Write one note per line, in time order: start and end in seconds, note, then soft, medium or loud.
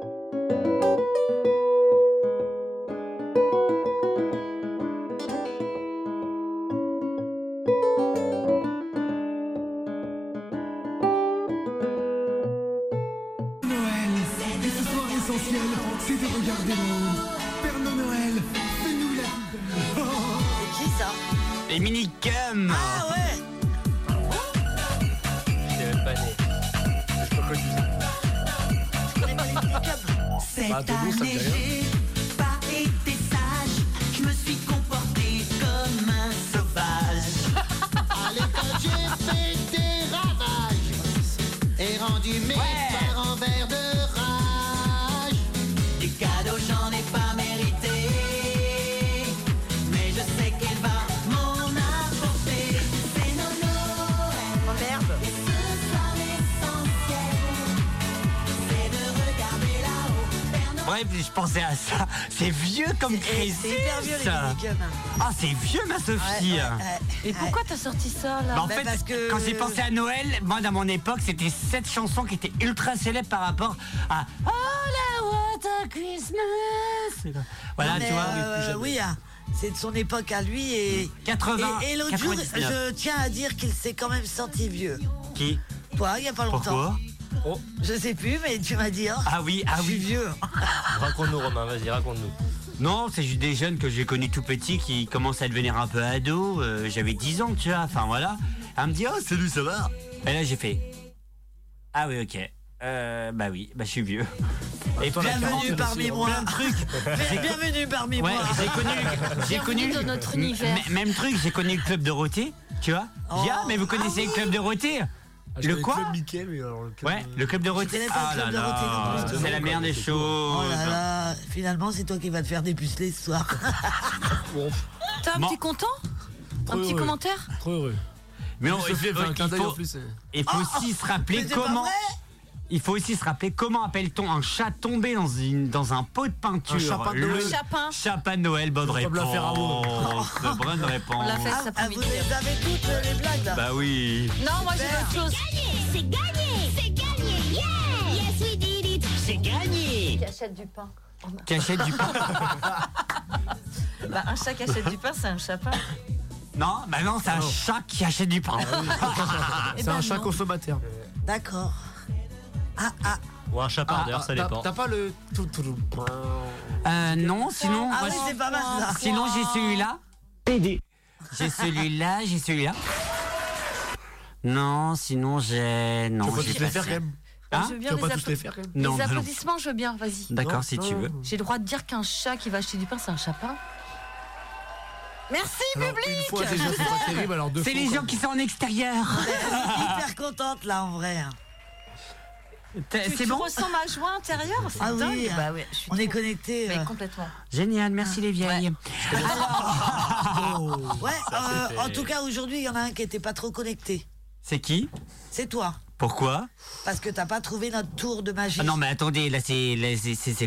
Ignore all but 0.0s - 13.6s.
0.00 0.46 A2 medium
0.00 0.31 C#4 soft
0.00 0.49 E4 soft
0.00 0.64 G4 soft
0.32 0.95 C#4 soft
0.49 0.79 G2 medium
0.49 0.65 B3 loud
0.65 0.82 E4 medium
0.80 0.97 F#2 medium
0.80 0.97 G4 medium
0.98 1.41 E2 medium
0.98 1.15 B4 medium
1.15 1.44 D5 medium
1.29 2.89 B3 medium
1.44 1.88 E2 medium
1.44 2.88 B4 medium
1.92 2.36 E2 medium
2.23 2.88 G#3 soft
2.40 2.84 E2 medium
2.88 3.32 E2 medium
2.88 4.14 G#3 soft
2.88 3.18 D4 soft
2.88 3.35 G#4 medium
3.19 3.52 D4 soft
3.35 3.80 E2 medium
3.35 3.51 B4 loud
3.52 3.68 F#4 loud
3.69 3.84 E4 loud
3.84 4.28 E2 medium
3.84 4.00 B4 medium
4.03 4.17 F#4 medium
4.16 4.61 G#3 medium
4.16 4.32 E4 medium
4.31 4.75 E2 medium
4.31 4.80 E4 loud
4.63 4.79 G#3 soft
4.79 5.23 E2 medium
4.79 6.04 G#3 soft
4.79 5.09 D4 soft
4.79 5.29 E4 soft
5.10 5.19 B3 soft
5.19 5.27 D4 soft
5.27 5.71 E2 medium
5.27 5.45 D4 medium
5.27 5.45 G4 loud
5.45 5.60 B3 medium
5.45 5.59 E4 medium
5.60 7.03 E4 loud
5.75 6.19 E2 medium
6.06 6.70 G#3 soft
6.22 6.67 E2 medium
6.70 7.14 A2 medium
6.70 7.00 C#4 soft
7.01 7.96 C#4 soft
7.18 7.62 A2 medium
7.66 8.10 A2 medium
7.66 7.82 B4 medium
7.82 7.98 A4 medium
7.97 8.60 C#4 medium
7.97 8.15 G4 medium
8.14 8.43 G2 medium
8.14 8.32 A4 loud
8.32 8.47 G4 medium
8.44 8.61 F#2 medium
8.48 8.63 E4 medium
8.61 9.06 E2 medium
8.61 8.79 D4 medium
8.81 8.95 E4 medium
8.93 9.09 G#3 soft
8.93 10.38 D4 medium
9.08 9.53 E2 medium
9.08 9.85 G#3 soft
9.55 10.00 E2 medium
9.87 10.33 G#3 medium
10.03 10.48 E2 medium
10.35 10.51 G#3 soft
10.52 10.96 E2 medium
10.52 11.78 G#3 medium
10.52 10.83 D4 medium
10.52 11.01 E4 medium
10.85 11.65 D4 soft
11.00 11.44 E2 medium
11.00 11.49 G4 loud
11.48 11.92 E2 medium
11.48 11.64 E4 medium
11.66 11.81 B3 medium
11.80 11.96 G#3 medium
11.80 12.76 B3 medium
11.97 12.40 E2 medium
11.97 12.26 G#3 soft
12.27 12.44 G#3 soft
12.43 12.87 B2 medium
12.91 13.35 B2 medium
12.91 13.62 A4 soft
13.39 13.62 B2 medium